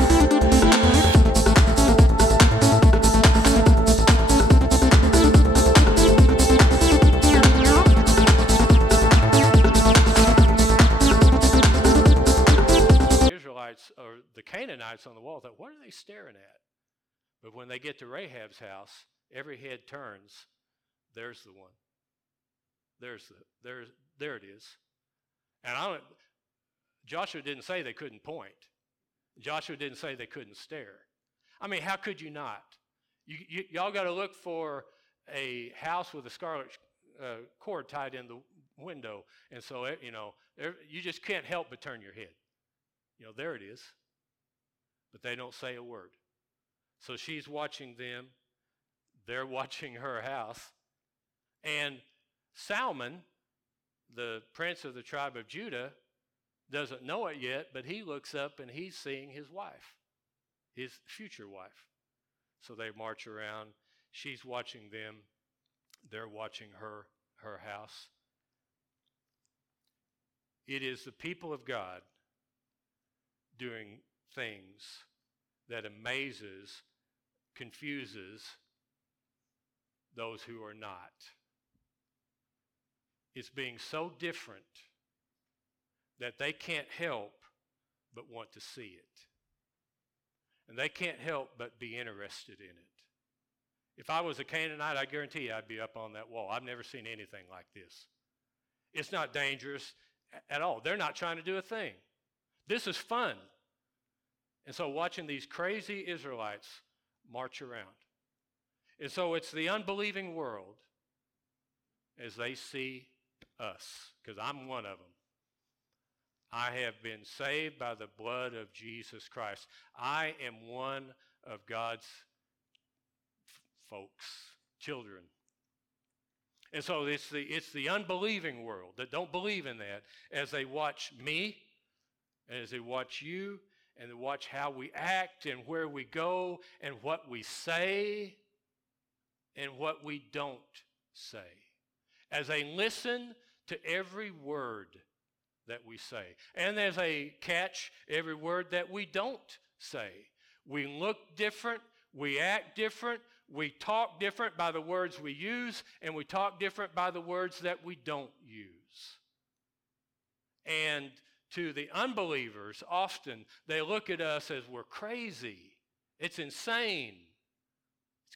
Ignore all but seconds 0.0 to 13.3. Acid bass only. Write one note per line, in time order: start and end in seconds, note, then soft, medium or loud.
0.10 0.20 E4 medium
0.20 0.25 D4 loud
0.31 0.38 D4 medium
0.52 0.59 C4 loud
0.62 0.72 E4 medium
0.73 0.77 B3 medium
0.83 0.95 B3 medium
0.94 1.01 E4 medium
1.15 1.22 A3 medium
1.25 1.29 A3 loud
1.36 1.40 A3 medium
1.46 1.53 A3 medium
1.67 1.71 A3 medium
1.78 1.88 C#4 medium
1.88 1.92 A#3 loud
1.99 2.06 A#3 medium
2.20 2.24 A3 medium
2.41 2.48 A#3 medium
2.62 2.71 C#4 medium
2.83 2.90 A3 medium
2.93 2.97 A3 loud
3.03 3.08 A3 medium
3.14 3.21 A3 medium
3.35 3.39 A3 medium
3.45 3.55 C#4 medium
3.56 3.60 A#3 loud
3.66 3.74 A#3 medium
3.87 3.92 A3 medium
4.08 4.16 A#3 medium
4.29 4.39 C#4 medium
4.50 4.58 C4 medium
4.61 4.65 C4 loud
4.71 4.76 C4 medium
4.82 4.89 C4 medium
5.03 5.07 C4 medium
5.13 5.23 E4 medium
5.24 5.28 D4 loud
5.34 5.41 D4 medium
5.55 5.60 C4 medium
5.76 5.83 D4 medium
5.97 6.07 E4 medium
6.18 6.25 C4 medium
6.29 6.33 C4 loud
6.39 6.43 C4 medium
6.50 6.57 C4 medium
6.71 6.75 C4 medium
6.81 6.91 E4 medium
6.92 6.96 D4 loud
7.02 7.09 D4 medium
7.23 7.35 D4 medium
7.34 7.41 C4 loud
7.44 7.51 C4 loud
7.55 7.67 C4 medium
7.65 7.77 D4 medium
7.76 7.83 G4 medium
7.86 7.93 A3 medium
7.96 8.01 A3 loud
8.07 8.11 A3 medium
8.17 8.25 A3 medium
8.38 8.43 A3 medium
8.49 8.56 A3 loud
8.59 8.64 A#3 loud
8.70 8.77 A#3 medium
8.91 8.95 A3 medium
9.12 9.19 A#3 medium
9.33 9.43 C#4 medium
9.54 9.61 A3 medium
9.64 9.69 A3 loud
9.75 9.79 A3 medium
9.85 9.93 A3 medium
10.06 10.11 A3 medium
10.17 10.24 A3 loud
10.27 10.32 A#3 loud
10.38 10.45 A#3 medium
10.59 10.63 A3 medium
10.80 10.87 A#3 medium
11.01 11.11 C#4 medium
11.22 11.29 C4 medium
11.32 11.36 C4 loud
11.43 11.47 C4 medium
11.53 11.60 C4 medium
11.74 11.78 C4 medium
11.85 11.92 C4 loud
11.95 11.99 D4 loud
12.06 12.13 D4 medium
12.27 12.31 C4 medium
12.48 12.55 D4 medium
12.69 12.79 E4 medium
12.90 12.97 C4 medium
13.00 13.04 C4 loud
13.10 13.15 C4 medium
13.21 13.28 C4 medium